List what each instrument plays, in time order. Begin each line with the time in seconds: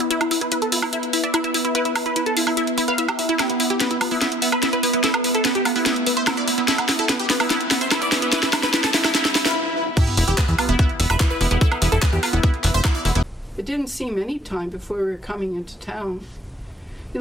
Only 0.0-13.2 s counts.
Already playing: synth drone B3
0.00 supersaw synth B3, synth arpeggio sound E4, closed hi-hat
0.10 synth arpeggio sound E4, supersaw synth B4, closed hi-hat
0.21 supersaw synth E4, closed hi-hat, high woodblock
0.31 supersaw synth E4, synth arpeggio sound E4, open hi-hat
0.41 synth arpeggio sound E4, supersaw synth B4, closed hi-hat
0.52 supersaw synth E4, synth arpeggio sound B4, closed hi-hat
0.62 supersaw synth A4, closed hi-hat
0.72 supersaw synth E4, synth arpeggio sound F4, open hi-hat
0.82 synth arpeggio sound E4, supersaw synth E4, high woodblock
0.93 synth arpeggio sound E4, supersaw synth E4, closed hi-hat
1.03 closed hi-hat
1.13 supersaw synth E4, synth arpeggio sound E5, open hi-hat
1.24 supersaw synth D5, synth arpeggio sound E5, closed hi-hat
1.34 supersaw synth E4, synth arpeggio sound E4, closed hi-hat, high woodblock
1.44 synth arpeggio sound E4, supersaw synth E5, closed hi-hat
1.54 synth arpeggio sound E4, supersaw synth E4, open hi-hat
1.65 synth arpeggio sound E4, supersaw synth E4, closed hi-hat
1.75 synth arpeggio sound E4, supersaw synth B4, closed hi-hat
1.85 supersaw synth E4, closed hi-hat
1.95 synth arpeggio sound E4, supersaw synth E4, open hi-hat, high woodblock
2.06 synth arpeggio sound E4, supersaw synth B4, closed hi-hat
2.16 supersaw synth E4, synth arpeggio sound B4, closed hi-hat
2.26 supersaw synth A4, closed hi-hat
2.37 supersaw synth E4, synth arpeggio sound F4, open hi-hat
2.47 synth arpeggio sound E4, supersaw synth E4, open hi-hat, high woodblock
2.57 synth arpeggio sound E4, supersaw synth E4, closed hi-hat
2.67 closed hi-hat
2.78 supersaw synth E4, synth arpeggio sound E4, open hi-hat
2.88 supersaw synth B4, synth arpeggio sound F5, closed hi-hat
2.98 supersaw synth E4, synth arpeggio sound E5, closed hi-hat
3.08 supersaw synth G4, synth arpeggio sound E5, closed hi-hat, high woodblock
3.19 supersaw synth E4, synth arpeggio sound E5, open hi-hat
3.29 synth arpeggio sound E4, supersaw synth E4, closed hi-hat
3.39 synth arpeggio sound E4, supersaw synth G4, snare, closed hi-hat, riser, high woodblock
3.50 supersaw synth B3, closed hi-hat
3.60 supersaw synth B3, synth arpeggio sound E4, open hi-hat
3.70 synth arpeggio sound E4, supersaw synth G4, closed hi-hat
3.80 supersaw synth B3, synth arpeggio sound B4, snare, closed hi-hat
3.91 supersaw synth E4, closed hi-hat
4.01 supersaw synth B3, synth arpeggio sound F4, open hi-hat, high woodblock
4.11 supersaw synth B3, synth arpeggio sound E4, open hi-hat
4.21 supersaw synth B3, synth arpeggio sound E4, snare, closed hi-hat
4.32 closed hi-hat
4.42 supersaw synth B3, synth arpeggio sound E5, open hi-hat
4.52 supersaw synth B4, synth arpeggio sound E5, closed hi-hat, high woodblock
4.63 supersaw synth B3, synth arpeggio sound E4, snare, closed hi-hat
4.73 synth arpeggio sound E4, supersaw synth B4, closed hi-hat
4.83 supersaw synth B3, synth arpeggio sound E4, open hi-hat
4.93 supersaw synth B3, synth arpeggio sound E4, closed hi-hat
5.04 synth arpeggio sound E4, supersaw synth A4, snare, closed hi-hat
5.14 supersaw synth B3, closed hi-hat, high woodblock
5.24 supersaw synth B3, synth arpeggio sound E4, open hi-hat
5.35 synth arpeggio sound E4, supersaw synth A4, closed hi-hat
5.45 supersaw synth B3, synth arpeggio sound B4, snare, closed hi-hat
5.55 supersaw synth G4, closed hi-hat
5.65 supersaw synth B3, synth arpeggio sound F4, open hi-hat, high woodblock
5.76 supersaw synth B3, synth arpeggio sound E4, open hi-hat
5.86 supersaw synth B3, synth arpeggio sound E4, snare, closed hi-hat
5.96 closed hi-hat
6.06 supersaw synth B3, synth arpeggio sound E5, open hi-hat
6.17 supersaw synth C5, synth arpeggio sound E5, closed hi-hat
6.27 supersaw synth B3, synth arpeggio sound E4, snare, closed hi-hat, high woodblock
6.37 synth arpeggio sound E4, supersaw synth D5, closed hi-hat
6.48 supersaw synth B3, synth arpeggio sound E4, open hi-hat
6.58 supersaw synth B3, synth arpeggio sound E4, closed hi-hat
6.68 synth arpeggio sound E4, supersaw synth A4, snare, closed hi-hat
6.78 supersaw synth B3, closed hi-hat, high woodblock
6.89 supersaw synth B3, synth arpeggio sound E4, snare, open hi-hat
6.99 synth arpeggio sound E4, supersaw synth A4, closed hi-hat
7.09 supersaw synth B3, synth arpeggio sound B4, snare, closed hi-hat
7.19 supersaw synth G4, closed hi-hat
7.30 supersaw synth B3, synth arpeggio sound F4, snare, open hi-hat
7.40 supersaw synth B3, synth arpeggio sound E4, open hi-hat, high woodblock
7.50 supersaw synth B3, synth arpeggio sound E4, snare, closed hi-hat
7.61 closed hi-hat
7.71 supersaw synth B3, synth arpeggio sound E5, snare, open hi-hat
7.81 supersaw synth C5, synth arpeggio sound E5, closed hi-hat
7.91 supersaw synth B3, synth arpeggio sound E4, snare, closed hi-hat, high woodblock
8.02 synth arpeggio sound E4, supersaw synth D5, closed hi-hat
8.12 supersaw synth B3, synth arpeggio sound E4, snare, open hi-hat
8.22 supersaw synth B3, synth arpeggio sound E4, closed hi-hat
8.32 synth arpeggio sound E4, supersaw synth B4, snare, closed hi-hat
8.43 supersaw synth E4, snare, closed hi-hat
8.53 synth arpeggio sound E4, supersaw synth E4, snare, open hi-hat, high woodblock
8.63 synth arpeggio sound E4, supersaw synth B4, snare, closed hi-hat
8.74 supersaw synth E4, synth arpeggio sound B4, snare, closed hi-hat
8.84 supersaw synth A4, snare, closed hi-hat
8.94 supersaw synth E4, synth arpeggio sound F4, snare, open hi-hat
9.04 synth arpeggio sound E4, supersaw synth E4, snare, open hi-hat, high woodblock
9.15 synth arpeggio sound E4, supersaw synth E4, snare, closed hi-hat, swell
9.25 snare, closed hi-hat
9.35 supersaw synth E4, synth arpeggio sound E5, snare, open hi-hat
9.45 synth arpeggio sound F4, supersaw synth B4, snare, closed hi-hat
9.97 synth drone B3, synth arpeggio sound E4, supersaw synth G4, kick, closed hi-hat, crash, sub drop, high woodblock
10.07 supersaw synth B3, closed hi-hat
10.17 analog synth bass E1, supersaw synth B3, synth arpeggio sound E4, open hi-hat
10.28 analog synth bass E1, synth arpeggio sound E4, supersaw synth G4, closed hi-hat
10.38 supersaw synth B3, synth arpeggio sound B4, kick, clap
10.48 analog synth bass E2, supersaw synth E4, closed hi-hat
10.58 supersaw synth B3, synth arpeggio sound F4, open hi-hat, high woodblock
10.69 analog synth bass E1, supersaw synth B3, synth arpeggio sound E4, closed hi-hat
10.79 supersaw synth B3, synth arpeggio sound E4, kick, closed hi-hat
10.89 closed hi-hat
11.00 analog synth bass E1, supersaw synth B3, synth arpeggio sound E5, open hi-hat
11.10 analog synth bass E1, supersaw synth B4, synth arpeggio sound E5, high woodblock
11.20 supersaw synth B3, synth arpeggio sound E4, kick, clap, closed hi-hat
11.30 synth arpeggio sound E4, supersaw synth B4, closed hi-hat
11.41 analog synth bass E1, supersaw synth B3, synth arpeggio sound E4, open hi-hat
11.51 analog synth bass E1, supersaw synth B3, synth arpeggio sound E4, closed hi-hat
11.61 synth arpeggio sound E4, supersaw synth A4, kick, closed hi-hat
11.72 supersaw synth B3, closed hi-hat, high woodblock
11.82 analog synth bass E1, supersaw synth B3, synth arpeggio sound E4, open hi-hat
11.92 analog synth bass E1, synth arpeggio sound E4, supersaw synth A4, closed hi-hat
12.02 supersaw synth B3, synth arpeggio sound B4, kick, clap
12.13 analog synth bass E2, supersaw synth G4, closed hi-hat
12.23 supersaw synth B3, synth arpeggio sound F4, open hi-hat, high woodblock
12.33 analog synth bass E1, supersaw synth B3, synth arpeggio sound E4, closed hi-hat
12.43 supersaw synth B3, synth arpeggio sound E4, kick, closed hi-hat
12.54 closed hi-hat
12.64 analog synth bass E1, supersaw synth B3, synth arpeggio sound E5, clap, open hi-hat
12.74 analog synth bass E1, supersaw synth C5, synth arpeggio sound E5, closed hi-hat
12.84 supersaw synth B3, synth arpeggio sound E4, kick, clap, closed hi-hat, high woodblock
12.95 synth arpeggio sound E4, supersaw synth D5, closed hi-hat
13.05 analog synth bass E1, supersaw synth B3, synth arpeggio sound E4, open hi-hat
13.15 analog synth bass E1, supersaw synth B3, synth arpeggio sound E4, closed hi-hat